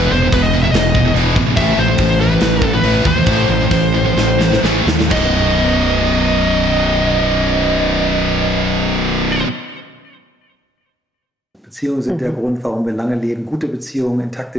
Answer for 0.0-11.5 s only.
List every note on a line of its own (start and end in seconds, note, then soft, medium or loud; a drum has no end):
0.00 0.11 E2 medium
0.00 0.11 B2 medium
0.00 0.12 E3 medium
0.00 0.11 B4 medium
0.11 0.30 E1 medium
0.11 0.24 E2 medium
0.11 0.23 B2 medium
0.11 0.33 C5 medium
0.24 0.33 E2 medium
0.24 0.33 B2 medium
0.32 0.70 E1 medium
0.32 0.52 E2 medium
0.32 0.52 B2 medium
0.32 0.44 B4 medium
0.32 kick medium
0.32 open hi-hat medium
0.42 0.62 D#5 medium
0.54 0.64 E2 medium
0.54 0.64 B2 medium
0.63 0.75 E2 medium
0.63 0.75 B2 medium
0.63 0.68 E5 medium
0.71 1.11 E1 medium
0.71 1.12 D#5 medium
0.71 snare loud
0.71 open hi-hat medium
0.76 0.94 E2 medium
0.76 0.94 B2 medium
0.95 1.07 E2 medium
0.95 1.06 B2 medium
0.95 kick medium
1.08 1.16 E2 medium
1.08 1.17 B2 medium
1.15 1.34 E1 medium
1.15 1.36 E2 medium
1.15 1.37 B2 medium
1.15 1.37 E3 medium
1.15 open hi-hat soft
1.36 1.55 A1 medium
1.36 1.48 E2 medium
1.36 1.48 B2 medium
1.36 kick medium
1.50 1.59 E2 medium
1.50 1.59 B2 medium
1.57 1.76 A1 medium
1.57 1.79 A2 medium
1.57 1.77 A3 medium
1.57 1.79 E5 loud
1.57 kick loud
1.57 open hi-hat medium
1.61 1.79 E3 medium
1.61 1.79 A3 medium
1.77 1.97 A1 medium
1.77 1.90 A2 medium
1.77 1.90 E3 medium
1.77 2.20 C5 medium
1.91 2.00 A2 medium
1.91 2.00 E3 medium
1.98 2.37 A1 medium
1.98 2.19 A2 medium
1.98 kick medium
1.98 open hi-hat medium
2.02 2.20 E3 medium
2.20 2.31 A2 medium
2.20 2.31 E3 medium
2.20 2.74 B4 medium
2.32 2.41 A2 medium
2.32 2.41 E3 medium
2.41 2.79 A1 medium
2.41 2.61 A2 medium
2.41 2.61 E3 medium
2.41 snare loud
2.41 open hi-hat medium
2.62 2.73 A2 medium
2.62 2.72 E3 medium
2.62 kick medium
2.74 2.84 A2 medium
2.74 2.84 E3 medium
2.74 3.07 B4 medium
2.83 3.03 A1 medium
2.83 3.05 A2 medium
2.83 3.05 E3 medium
2.83 3.05 A3 medium
2.83 open hi-hat medium
3.05 3.25 D#2 medium
3.05 3.17 A2 medium
3.05 3.16 E3 medium
3.05 4.60 C5 medium
3.05 kick medium
3.17 3.27 A2 medium
3.17 3.28 E3 medium
3.26 3.47 A1 medium
3.26 3.48 A2 medium
3.26 3.48 E3 medium
3.26 3.49 A3 medium
3.26 kick loud
3.26 open hi-hat medium
3.49 3.69 A1 medium
3.49 3.61 A2 medium
3.49 3.60 E3 medium
3.62 3.72 A2 medium
3.62 3.72 E3 medium
3.71 4.12 A1 medium
3.71 3.92 A2 medium
3.71 3.93 E3 medium
3.71 kick medium
3.71 open hi-hat medium
3.94 4.05 A2 medium
3.94 4.05 E3 medium
4.06 4.16 A2 medium
4.06 4.17 E3 medium
4.16 4.58 A1 medium
4.16 4.38 A2 medium
4.16 4.38 E3 medium
4.16 snare medium
4.40 4.51 A2 medium
4.40 4.51 E3 medium
4.40 snare medium
4.52 4.62 A2 medium
4.52 4.62 E3 medium
4.52 snare medium
4.63 4.85 A1 medium
4.63 4.85 A2 medium
4.63 4.86 E3 medium
4.63 4.86 A3 medium
4.63 snare medium
4.86 5.08 D#2 medium
4.86 4.98 A2 medium
4.86 4.98 E3 medium
4.86 snare medium
4.99 5.10 A2 medium
4.99 5.11 E3 medium
4.99 snare medium
5.10 9.42 B0 medium
5.10 9.45 B1 medium
5.10 9.47 F#2 medium
5.10 9.48 B2 medium
5.10 9.42 D#5 medium
5.10 kick medium
5.10 crash medium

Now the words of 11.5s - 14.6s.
Beziehungen sind mhm. der Grund, warum wir lange leben. Gute Beziehungen, intakte